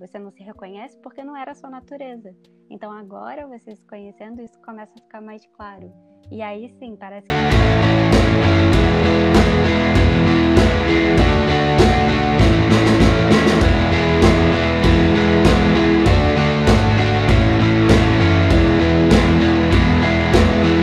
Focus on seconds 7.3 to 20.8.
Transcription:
Already playing: picked electric bass D2, overdriven electric guitar D3 A3 D4 F#4
7.50 picked electric bass A1, overdriven electric guitar A2 E3 A3 C#4 E4, kick, crash
7.81 picked electric bass A1, overdriven electric guitar A2 E3 A3 C#4 E4
8.12 picked electric bass A1, overdriven electric guitar A2 E3 A3 C#4 E4, kick, snare, crash
8.42 picked electric bass F#1, overdriven electric guitar A2 E3 A3 C#4 E4
8.73 picked electric bass E1, overdriven electric guitar E3 G#3 B3 E4, kick, crash
9.04 picked electric bass E1, overdriven electric guitar E3 G#3 B3 E4
9.34 picked electric bass E1, overdriven electric guitar E3 G#3 B3 E4, kick, snare, crash
9.64 picked electric bass E1, overdriven electric guitar E3 G#3 B3 E4
9.95 picked electric bass E1, overdriven electric guitar E3 G#3 B3 E4, kick, crash
10.26 picked electric bass E1, overdriven electric guitar E3 G#3 B3 E4
10.56 picked electric bass C#2, overdriven electric guitar E3 G#3 B3 E4, kick, snare, crash
10.87 overdriven electric guitar E3 G#3 B3 E4
11.17 picked electric bass D2, overdriven electric guitar D3 A3 D4 F#4, kick, crash
11.47 picked electric bass D2, overdriven electric guitar D3 A3 D4 F#4
11.78 picked electric bass B1, overdriven electric guitar D3 A3 D4 F#4, kick, snare, crash
12.07 overdriven electric guitar D3 A3 D4 F#4
12.38 picked electric bass A1, overdriven electric guitar A2 E3 A3 C#4 E4, kick, snare
12.68 picked electric bass A1, overdriven electric guitar A2 E3 A3 C#4 E4, snare
12.85 snare
12.99 picked electric bass A1, overdriven electric guitar A2 E3 A3 C#4 E4, kick, snare
13.30 picked electric bass D#2, overdriven electric guitar A2 E3 A3 C#4 E4, snare
13.46 snare
13.61 picked electric bass E1, overdriven electric guitar E3 G#3 B3 E4, kick, crash
13.91 picked electric bass E1, overdriven electric guitar E3 G#3 B3 E4
14.22 picked electric bass E1, overdriven electric guitar E3 G#3 B3 E4, kick, snare, crash
14.51 picked electric bass E1, overdriven electric guitar E3 G#3 B3 E4
14.82 picked electric bass E1, overdriven electric guitar E3 G#3 B3 E4, kick, crash
15.14 picked electric bass E1, overdriven electric guitar E3 G#3 B3 E4
15.45 picked electric bass C#2, overdriven electric guitar E3 G#3 B3 E4, kick, snare, crash
15.75 overdriven electric guitar E3 G#3 B3 E4
16.06 picked electric bass D2, overdriven electric guitar D3 A3 D4 F#4, kick, crash
16.36 picked electric bass D2, overdriven electric guitar D3 A3 D4 F#4
16.67 picked electric bass G#1, overdriven electric guitar D3 A3 D4 F#4, kick, snare, crash
16.97 overdriven electric guitar D3 A3 D4 F#4
17.28 picked electric bass A1, overdriven electric guitar A2 E3 A3 C#4 E4, kick, crash
17.59 picked electric bass A1, overdriven electric guitar A2 E3 A3 C#4 E4
17.88 picked electric bass A1, overdriven electric guitar A2 E3 A3 C#4 E4, kick, snare, crash
18.19 picked electric bass F#1, overdriven electric guitar A2 E3 A3 C#4 E4
18.49 picked electric bass E1, overdriven electric guitar E3 G#3 B3 E4, kick, crash
18.79 picked electric bass E1, overdriven electric guitar E3 G#3 B3 E4
19.10 picked electric bass E1, overdriven electric guitar E3 G#3 B3 E4, kick, snare, crash
19.40 picked electric bass E1, overdriven electric guitar E3 G#3 B3 E4
19.71 picked electric bass E1, overdriven electric guitar E3 G#3 B3 E4, kick, crash
20.02 picked electric bass E1, overdriven electric guitar E3 G#3 B3 E4
20.32 picked electric bass E2, overdriven electric guitar E3 G#3 B3 E4, kick, snare, crash
20.63 overdriven electric guitar E3 G#3 B3 E4

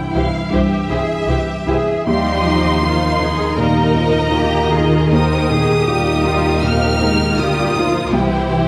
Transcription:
Already playing: felt piano C2 G2 G4 E5, harp C3 E3 C4 C5 G5, cello section E4, violin section G5
0.15 double bass section C2, felt piano E3, viola section E3 G4, violin section G4 C5 F5
0.51 double bass section C2, felt piano G2, viola section E3 E4, violin section G4 C5 E5, cello section G4
0.89 double bass section C2, viola section E3 E4, felt piano E4, harp E4, violin section G4 C5, cello section G#4
1.27 double bass section C2, viola section E3 E4, felt piano G4, cello section G4, violin section G4 C5
1.67 double bass section C2, viola section E3 E4, felt piano E4, violin section G4 C5, cello section G#4, harp E5
2.06 felt piano D#2, double bass section D#2, harp F3, viola section G3 D#4, violin section D#4 D#5 C6, cello section G4
2.45 viola section F3, harp D#4, felt piano D#4
2.83 viola section D#3 D#4, felt piano F4, cello section F4, harp F4, violin section C5
3.20 felt piano D#4, cello section G#4, violin section A#4, harp D#5
3.57 felt piano A#2, viola section G3 D#4, harp A#3, violin section A#4 D#5 A#5, cello section A#4
3.95 viola section F3, felt piano D#4, harp D#4
4.31 viola section D#3 G4, felt piano F4, harp F4, cello section G4, violin section A#4
4.71 felt piano D#4, viola section F4, cello section G#4, harp D#5
5.12 felt piano D#2, viola section D#4, violin section G4 C5 D#6, cello section A#4
5.50 felt piano A#2, harp D#4, cello section G#4, violin section A#4
5.88 viola section G3 D#4, felt piano F4, harp F4, cello section G4
6.25 felt piano D#4, cello section F4, harp D#5
6.63 felt piano A#2, viola section F3, harp A#3, cello section D#4, violin section F6
7.02 viola section G#3, felt piano D#4, harp D#4
7.38 double bass section D2, viola section G3 F4, felt piano F4, violin section F4 D#6, harp F4, cello section G4
7.76 viola section F3, felt piano D#4, cello section F4, harp D#5
8.13 felt piano C2, double bass section C2, harp C3, viola section E3 G4, violin section E4 C5 G5, cello section E4
8.50 harp E3, felt piano E4, viola section E4, cello section G4

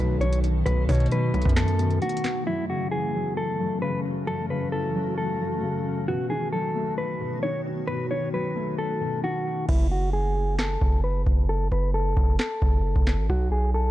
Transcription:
Already playing: grand piano D#3 F#3 A3, ambient pad D#3 A3 B3 F#4, clean electric guitar B4
0.00 808-style bass B1, grand piano B2
0.21 grand piano D#3, clean electric guitar C#5, closed hi-hat
0.33 closed hi-hat
0.44 closed hi-hat
0.66 808-style bass B1, grand piano B2, clean electric guitar B4, ambient pad G#5, kick, closed hi-hat
0.89 808-style bass B2, grand piano D#3, clean electric guitar C#5, kick, closed hi-hat, open hi-hat
0.95 closed hi-hat
1.00 closed hi-hat
1.06 closed hi-hat
1.11 grand piano F#3, clean electric guitar B4, closed hi-hat
1.34 808-style bass B1, grand piano A3, kick, closed hi-hat
1.42 808-style bass F#2, kick, closed hi-hat
1.49 closed hi-hat
1.57 clean electric guitar A4, snare, clap, closed hi-hat
1.68 closed hi-hat
1.79 grand piano B2, closed hi-hat
1.90 closed hi-hat
2.02 grand piano D#3, clean electric guitar F#4, closed hi-hat
2.09 closed hi-hat
2.17 closed hi-hat
2.24 snare, clap, closed hi-hat
2.47 grand piano F#2, ambient pad E3 A3 C#4 F#4, clean electric guitar E4
2.70 grand piano C#3, clean electric guitar F#4
2.91 grand piano E3, clean electric guitar G#4
3.14 grand piano F#3
3.37 clean electric guitar A4
3.60 grand piano F#2
3.82 grand piano C#3, clean electric guitar B4
4.27 grand piano F#2, clean electric guitar A4
4.50 grand piano C#3, clean electric guitar B4
4.72 grand piano E3, clean electric guitar A4
4.95 grand piano F#3
5.18 clean electric guitar A4
5.40 grand piano F#2
5.63 grand piano C#3
6.08 grand piano B2, ambient pad D#3 B3 F#4, clean electric guitar F#4
6.30 grand piano D#3, clean electric guitar G#4
6.52 grand piano F#3, clean electric guitar A4
6.75 grand piano A3
6.98 clean electric guitar B4
7.21 grand piano B2
7.43 grand piano D#3, clean electric guitar C#5
7.88 grand piano B2, ambient pad C#4, clean electric guitar B4
8.11 grand piano D#3, clean electric guitar C#5
8.33 grand piano F#3, clean electric guitar B4
8.56 grand piano A3
8.78 clean electric guitar A4
9.01 grand piano B2
9.23 grand piano D#3, clean electric guitar F#4
9.69 808-style bass F#1, clean electric guitar E4, kick, crash
9.92 clean electric guitar F#4
10.13 clean electric guitar G#4
10.59 clean electric guitar A4, snare, clap
10.81 808-style bass F#1, kick
11.04 clean electric guitar B4
11.26 808-style bass F#1, kick
11.49 clean electric guitar A4
11.72 808-style bass F#1, clean electric guitar B4
11.94 clean electric guitar A4
12.17 808-style bass F#1, kick
12.39 clean electric guitar A4, snare, clap
12.62 808-style bass F#1, kick
12.96 808-style bass F#1, kick
13.07 snare, clap
13.18 808-style bass G#1
13.30 808-style bass B1, clean electric guitar F#4, kick
13.52 clean electric guitar G#4
13.74 clean electric guitar A4

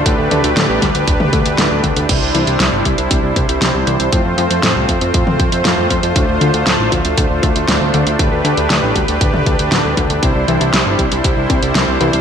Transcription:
Already playing: supersaw synth A3 D4
0.06 analog synth bass D2, synth arpeggio sound A2, supersaw synth G4 B4, kick, closed hi-hat
0.18 analog synth bass D2
0.31 analog synth bass D2, synth arpeggio sound D3, closed hi-hat, mid tom
0.44 analog synth bass D2, closed hi-hat
0.57 analog synth bass D2, synth arpeggio sound A2, snare, closed hi-hat
0.69 analog synth bass A1
0.82 analog synth bass D2, synth arpeggio sound G3, kick, snare, closed hi-hat
0.95 analog synth bass D2, closed hi-hat
1.07 analog synth bass D1, synth arpeggio sound A2, kick, closed hi-hat
1.20 analog synth bass D2, mid tom
1.33 analog synth bass D2, synth arpeggio sound A3, kick, closed hi-hat
1.46 analog synth bass D2, closed hi-hat
1.58 analog synth bass D2, synth arpeggio sound A2, snare, closed hi-hat
1.71 analog synth bass D2
1.84 analog synth bass D2, synth arpeggio sound D3, kick, closed hi-hat, mid tom
1.96 analog synth bass D2, closed hi-hat
2.09 analog synth bass C2, synth arpeggio sound C3, supersaw synth G3 E4 C5, kick, closed hi-hat, crash
2.22 analog synth bass C2
2.35 analog synth bass C2, synth arpeggio sound E3, closed hi-hat
2.47 analog synth bass C2, closed hi-hat
2.60 analog synth bass C2, synth arpeggio sound C3, snare, closed hi-hat
2.73 analog synth bass G1
2.85 analog synth bass C2, synth arpeggio sound G3, kick, closed hi-hat
2.98 analog synth bass C2, closed hi-hat
3.11 analog synth bass C2, synth arpeggio sound C3, kick, closed hi-hat
3.23 analog synth bass C2
3.36 analog synth bass C2, synth arpeggio sound C4, kick, closed hi-hat
3.49 analog synth bass C2, closed hi-hat
3.62 analog synth bass C2, synth arpeggio sound C3, snare, closed hi-hat
3.74 analog synth bass C2
3.87 analog synth bass C2, synth arpeggio sound E3, closed hi-hat
4.00 analog synth bass C2, closed hi-hat
4.12 analog synth bass F2, synth arpeggio sound A2, supersaw synth A3 C4 F4, kick, closed hi-hat
4.25 analog synth bass F2
4.38 analog synth bass F2, synth arpeggio sound F3, closed hi-hat
4.51 analog synth bass F2, closed hi-hat
4.63 analog synth bass F2, synth arpeggio sound A2, snare, closed hi-hat
4.76 analog synth bass C2
4.89 analog synth bass F2, synth arpeggio sound A3, kick, closed hi-hat
5.01 analog synth bass F2, closed hi-hat
5.14 analog synth bass F2, synth arpeggio sound A2, kick, closed hi-hat
5.27 analog synth bass F2, mid tom
5.40 analog synth bass F2, synth arpeggio sound C4, kick, closed hi-hat
5.52 analog synth bass F2, closed hi-hat
5.65 analog synth bass F2, synth arpeggio sound A2, snare, closed hi-hat
5.78 analog synth bass F2
5.90 analog synth bass F2, synth arpeggio sound F3, kick, closed hi-hat
6.03 analog synth bass F2, closed hi-hat
6.16 analog synth bass D2, synth arpeggio sound A2, supersaw synth D4, kick, closed hi-hat
6.29 analog synth bass D2
6.41 analog synth bass D2, synth arpeggio sound D3, closed hi-hat
6.54 analog synth bass D2, closed hi-hat
6.67 analog synth bass D2, synth arpeggio sound A2, snare, closed hi-hat
6.79 analog synth bass A1
6.92 analog synth bass D2, synth arpeggio sound F3, kick, closed hi-hat
7.05 analog synth bass D2, closed hi-hat
7.17 analog synth bass D2, synth arpeggio sound A2, kick, closed hi-hat
7.30 analog synth bass D2
7.43 analog synth bass D2, synth arpeggio sound A3, kick, closed hi-hat
7.56 analog synth bass D2, closed hi-hat
7.68 analog synth bass D2, synth arpeggio sound A2, snare, closed hi-hat
7.81 analog synth bass D2
7.94 analog synth bass D2, synth arpeggio sound D3, closed hi-hat
8.07 analog synth bass D2, closed hi-hat
8.19 analog synth bass D2, synth arpeggio sound A2, supersaw synth G4 B4, kick, closed hi-hat
8.32 analog synth bass D2
8.45 analog synth bass D2, synth arpeggio sound D3, closed hi-hat
8.57 analog synth bass D2, closed hi-hat
8.70 analog synth bass D2, synth arpeggio sound A2, snare, closed hi-hat
8.83 analog synth bass A1
8.96 analog synth bass D2, synth arpeggio sound G3, kick, closed hi-hat
9.08 analog synth bass D2, closed hi-hat
9.21 analog synth bass D2, synth arpeggio sound A2, kick, closed hi-hat
9.34 analog synth bass D2, mid tom
9.46 analog synth bass D2, synth arpeggio sound A3, kick, closed hi-hat
9.59 analog synth bass D2, closed hi-hat
9.72 analog synth bass D2, synth arpeggio sound A2, snare, closed hi-hat
9.85 analog synth bass D2
9.97 analog synth bass D2, synth arpeggio sound D3, kick, closed hi-hat, mid tom
10.10 analog synth bass D2, closed hi-hat
10.23 analog synth bass C2, synth arpeggio sound C3, supersaw synth G3 E4 C5, kick, closed hi-hat
10.35 analog synth bass C2
10.48 analog synth bass C2, synth arpeggio sound E3, closed hi-hat
10.61 analog synth bass C2, closed hi-hat
10.73 analog synth bass C2, synth arpeggio sound C3, snare, closed hi-hat
10.86 analog synth bass G1
10.99 analog synth bass C2, synth arpeggio sound G3, kick, closed hi-hat
11.12 analog synth bass C2, closed hi-hat
11.24 analog synth bass C2, synth arpeggio sound C3, kick, closed hi-hat
11.37 analog synth bass C2
11.50 analog synth bass C2, synth arpeggio sound C4, kick, closed hi-hat
11.63 analog synth bass C2, closed hi-hat
11.75 analog synth bass C2, synth arpeggio sound C3, snare, closed hi-hat
11.88 analog synth bass C2
12.01 analog synth bass C2, synth arpeggio sound E3, closed hi-hat
12.13 analog synth bass C2, closed hi-hat

